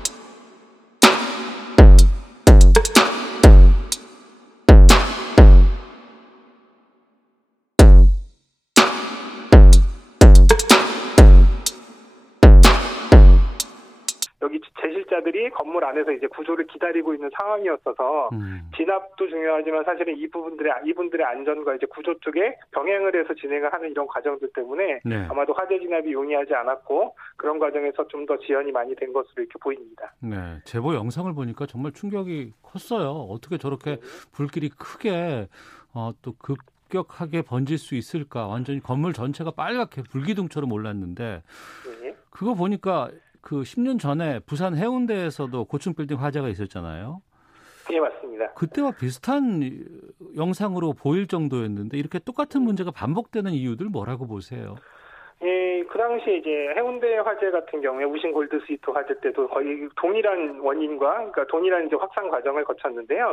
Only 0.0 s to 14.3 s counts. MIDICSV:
0, 0, Header, 1, 2, 480
1, 0, Start_track
1, 0, Tempo, 967742
1, 26, Time_signature, 4, 2, 24, 8
1, 7074, End_track
2, 0, Start_track
2, 0, Title_t, "Drums"
2, 26, Note_on_c, 9, 42, 68
2, 76, Note_off_c, 9, 42, 0
2, 506, Note_on_c, 9, 42, 63
2, 512, Note_on_c, 9, 38, 109
2, 556, Note_off_c, 9, 42, 0
2, 562, Note_off_c, 9, 38, 0
2, 885, Note_on_c, 9, 36, 94
2, 935, Note_off_c, 9, 36, 0
2, 985, Note_on_c, 9, 42, 64
2, 1035, Note_off_c, 9, 42, 0
2, 1225, Note_on_c, 9, 36, 86
2, 1225, Note_on_c, 9, 42, 53
2, 1275, Note_off_c, 9, 36, 0
2, 1275, Note_off_c, 9, 42, 0
2, 1294, Note_on_c, 9, 42, 53
2, 1344, Note_off_c, 9, 42, 0
2, 1364, Note_on_c, 9, 42, 55
2, 1370, Note_on_c, 9, 37, 91
2, 1413, Note_off_c, 9, 42, 0
2, 1414, Note_on_c, 9, 42, 56
2, 1420, Note_off_c, 9, 37, 0
2, 1463, Note_off_c, 9, 42, 0
2, 1465, Note_on_c, 9, 42, 69
2, 1470, Note_on_c, 9, 38, 112
2, 1514, Note_off_c, 9, 42, 0
2, 1519, Note_off_c, 9, 38, 0
2, 1704, Note_on_c, 9, 42, 65
2, 1705, Note_on_c, 9, 36, 104
2, 1753, Note_off_c, 9, 42, 0
2, 1755, Note_off_c, 9, 36, 0
2, 1945, Note_on_c, 9, 42, 71
2, 1994, Note_off_c, 9, 42, 0
2, 2325, Note_on_c, 9, 36, 95
2, 2374, Note_off_c, 9, 36, 0
2, 2425, Note_on_c, 9, 42, 62
2, 2431, Note_on_c, 9, 38, 105
2, 2475, Note_off_c, 9, 42, 0
2, 2481, Note_off_c, 9, 38, 0
2, 2667, Note_on_c, 9, 36, 88
2, 2717, Note_off_c, 9, 36, 0
2, 3865, Note_on_c, 9, 36, 125
2, 3865, Note_on_c, 9, 42, 72
2, 3914, Note_off_c, 9, 36, 0
2, 3915, Note_off_c, 9, 42, 0
2, 4346, Note_on_c, 9, 42, 64
2, 4352, Note_on_c, 9, 38, 113
2, 4396, Note_off_c, 9, 42, 0
2, 4402, Note_off_c, 9, 38, 0
2, 4725, Note_on_c, 9, 36, 93
2, 4774, Note_off_c, 9, 36, 0
2, 4825, Note_on_c, 9, 42, 68
2, 4875, Note_off_c, 9, 42, 0
2, 5065, Note_on_c, 9, 36, 94
2, 5065, Note_on_c, 9, 42, 53
2, 5115, Note_off_c, 9, 36, 0
2, 5115, Note_off_c, 9, 42, 0
2, 5135, Note_on_c, 9, 42, 56
2, 5184, Note_off_c, 9, 42, 0
2, 5205, Note_on_c, 9, 42, 53
2, 5211, Note_on_c, 9, 37, 98
2, 5254, Note_off_c, 9, 42, 0
2, 5255, Note_on_c, 9, 42, 56
2, 5260, Note_off_c, 9, 37, 0
2, 5304, Note_off_c, 9, 42, 0
2, 5305, Note_on_c, 9, 42, 73
2, 5310, Note_on_c, 9, 38, 121
2, 5355, Note_off_c, 9, 42, 0
2, 5360, Note_off_c, 9, 38, 0
2, 5545, Note_on_c, 9, 36, 117
2, 5545, Note_on_c, 9, 42, 71
2, 5594, Note_off_c, 9, 42, 0
2, 5595, Note_off_c, 9, 36, 0
2, 5785, Note_on_c, 9, 42, 77
2, 5835, Note_off_c, 9, 42, 0
2, 6165, Note_on_c, 9, 36, 100
2, 6214, Note_off_c, 9, 36, 0
2, 6266, Note_on_c, 9, 42, 65
2, 6272, Note_on_c, 9, 38, 109
2, 6316, Note_off_c, 9, 42, 0
2, 6321, Note_off_c, 9, 38, 0
2, 6508, Note_on_c, 9, 36, 88
2, 6557, Note_off_c, 9, 36, 0
2, 6745, Note_on_c, 9, 42, 66
2, 6795, Note_off_c, 9, 42, 0
2, 6986, Note_on_c, 9, 42, 53
2, 7036, Note_off_c, 9, 42, 0
2, 7055, Note_on_c, 9, 42, 55
2, 7074, Note_off_c, 9, 42, 0
2, 7074, End_track
0, 0, End_of_file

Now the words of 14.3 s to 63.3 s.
여기 제실자들이 건물 안에서 이제 구조를 기다리고 있는 상황이었어서 음. 진압도 중요하지만 사실은 이 부분들의 이분들의 안전과 이제 구조 쪽에 병행을 해서 진행을 하는 이런 과정들 때문에 네. 아마도 화재 진압이 용이하지 않았고 그런 과정에서 좀 더 지연이 많이 된 것으로 이렇게 보입니다. 네, 제보 영상을 보니까 정말 충격이 컸어요. 어떻게 저렇게 불길이 크게 어, 또급 격하게 번질 수 있을까? 완전히 건물 전체가 빨갛게 불기둥처럼 올랐는데 네. 그거 보니까 그 10년 전에 부산 해운대에서도 고층 빌딩 화재가 있었잖아요. 예, 맞습니다. 그때와 비슷한 영상으로 보일 정도였는데 이렇게 똑같은 문제가 반복되는 이유들 뭐라고 보세요? 예, 그 당시에 이제 해운대 화재 같은 경우에 우신 골드 스위트 화재 때도 거의 동일한 원인과 그러니까 동일한 이제 확산 과정을 거쳤는데요.